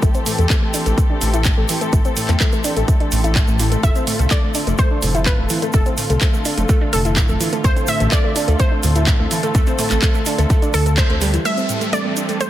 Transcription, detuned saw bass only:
0.02 A1
0.38 E2
0.86 A1
1.22 A1
1.57 A1
1.93 A1
2.29 E2
2.76 A1
3.12 A1
3.48 A1
3.83 F1
4.19 C2
4.67 F1
5.02 F1
5.38 F1
5.74 F1
6.10 C2
6.57 F1
6.93 F1
7.29 F1
7.64 D2
8.00 A1
8.48 D2
8.83 D2
9.19 D2
9.55 D2
9.91 A1
10.38 D2
10.74 D2
11.10 D2

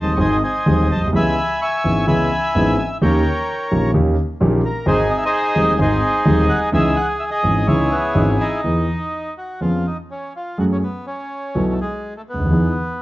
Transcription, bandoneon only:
Already playing: C5 D#5 A5
0.16 C#6
0.20 D#5 G#5 C6
0.32 G#5
0.44 C5 D#5 G#5
0.92 A5
1.16 E5 G#5 B5
1.62 E5 G#5 C#6
2.08 E5 G#5 B5
2.79 G#5
3.02 A#4 C#5 G5
4.65 A#4
4.87 D#4 G#4 C5
5.10 D#5
5.17 E5
5.26 G#4 C5 D#5
5.81 D#4 G#4 C5
6.49 F#5
6.74 G#4 E5
6.96 F#5
7.19 E5
7.31 G#4 D#5
7.67 E4 G#4 C#5
7.91 B3
8.27 C#4
8.41 D#4
9.38 F#4
9.61 F4
9.86 D#4
10.11 C#4
10.36 F4
10.59 F#4
10.72 C#4
10.83 B3
11.07 C#4
11.73 A3
11.81 G#3
12.17 A3
12.29 B3

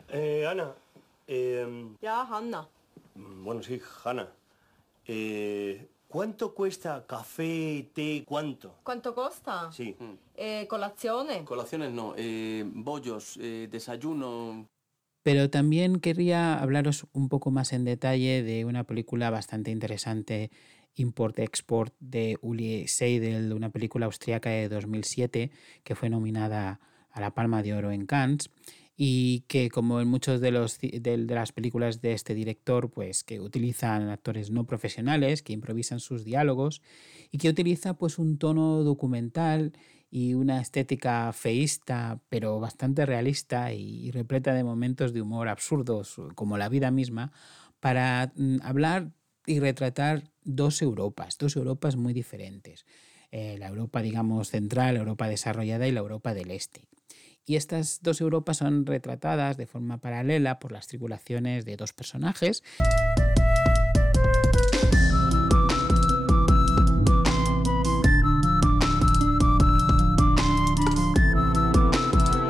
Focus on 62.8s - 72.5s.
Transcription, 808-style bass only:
62.80 D1
63.17 D1
63.37 D1
63.56 F1
63.66 D1
63.95 D1
64.14 D1
64.44 D1
64.83 C1
64.92 A1
65.51 A1
65.90 A1
66.29 A1
66.48 A1
66.68 B1
66.77 A1
66.97 A2
67.07 A1
68.04 D1
68.33 F1
68.48 D1
68.62 D1
69.01 D1
69.40 D1
69.60 D1
69.79 F1
69.89 D1
70.18 D1
71.16 A1
71.74 A1
72.13 A1

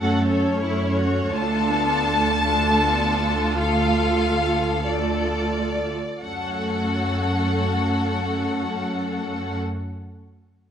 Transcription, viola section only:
Already playing: A3 C#4
0.25 C#4
1.34 A3 D4
1.71 B3
2.07 A3
2.45 A3 D4
2.82 B3
3.21 A3
3.61 F4
4.86 A3 F4
6.24 A3 C#4

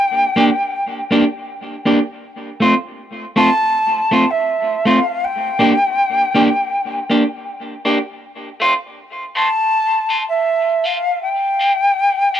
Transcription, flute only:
Already playing: G5
3.37 A5
4.31 E5
4.86 F5
5.24 G5
9.36 A5
10.29 E5
10.85 F5
11.22 G5

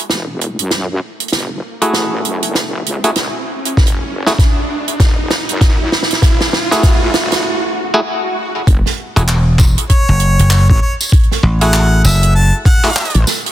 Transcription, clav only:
1.82 A3 E4 F#4 G#4
3.04 A3 E4 F#4 G#4
4.26 A3 E4 F#4 G#4
6.71 A3 E4 F#4 G#4
7.94 A3 E4 F#4 G#4
9.16 A3 E4 F#4 G#4
11.61 A3 E4 F#4 G#4
12.84 A3 E4 F#4 G#4

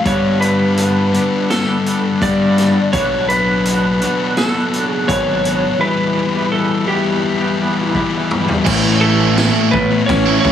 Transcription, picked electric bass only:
0.05 G2
2.22 G2
2.94 B1
5.09 G#1
8.66 A1
9.74 A1
10.09 A1
10.45 A1

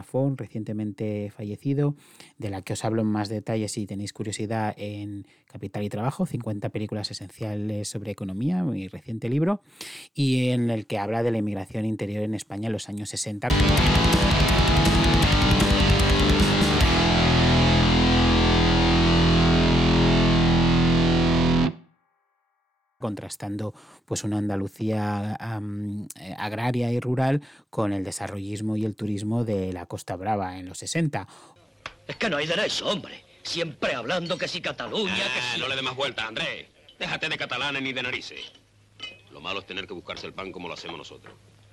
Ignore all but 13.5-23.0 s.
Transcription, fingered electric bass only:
13.60 D2
13.78 G1
13.95 A1
14.13 G2
14.31 G1
14.50 G1
14.68 D2
14.86 G1
15.05 D2
15.23 G1
15.42 B1
15.61 G2
15.80 G1
16.00 G1
16.20 D2
16.40 G1
16.60 D2
16.81 E1

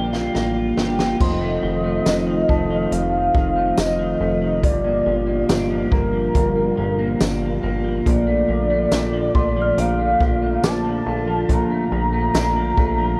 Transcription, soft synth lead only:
1.22 D#5
2.93 F5
3.79 D#5
4.64 D5
5.92 A#4
8.08 D5
9.80 F5
10.67 A5
11.52 A#5

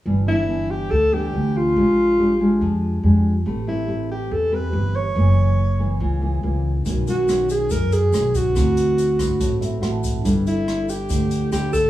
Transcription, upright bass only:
0.06 G1
0.91 D2
1.34 D2
1.76 A#1
2.61 F2
3.03 F2
3.46 A1
4.31 E2
4.73 G1
5.16 F#1
6.00 C#2
6.43 C#2
6.86 B1
7.71 F#2
8.12 B1
8.56 D2
9.40 A1
9.82 A1
10.25 G1
11.10 D2
11.52 D2

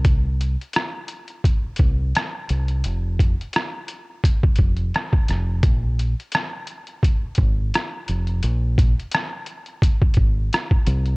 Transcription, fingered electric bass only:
Already playing: C2
1.80 C2
2.50 C2
2.85 F1
4.59 F1
5.29 F1
5.64 A#1
7.38 G#1
8.09 F1
8.44 A#1
10.17 G#1
10.87 C2

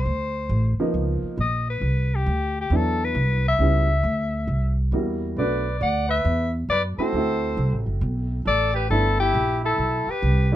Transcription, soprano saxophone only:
Already playing: C5
1.41 D#5
1.70 B4
2.15 G4
2.61 G4
2.75 A4
3.05 B4
3.48 E5
5.39 D5
5.82 F#5
6.10 E5
6.70 D5
6.99 C5
8.48 D5
8.76 B4
8.90 A4
9.20 G4
9.65 A4
10.11 B4

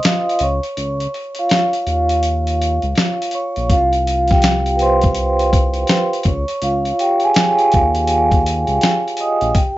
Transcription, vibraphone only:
Already playing: D#5 D#6
0.05 F4 F5
0.43 C#5 C#6
1.39 F4 F5
1.88 F4 F5
3.34 C#5 C#6
3.72 F4 F5
4.31 G4 G5
4.76 B4
4.81 C5 C6
6.26 C#5 C#6
6.63 F4 F5
7.00 G4 G5
7.24 G#4 G#5
7.74 F4 F5
9.20 D#5 D#6
9.56 G4 G5

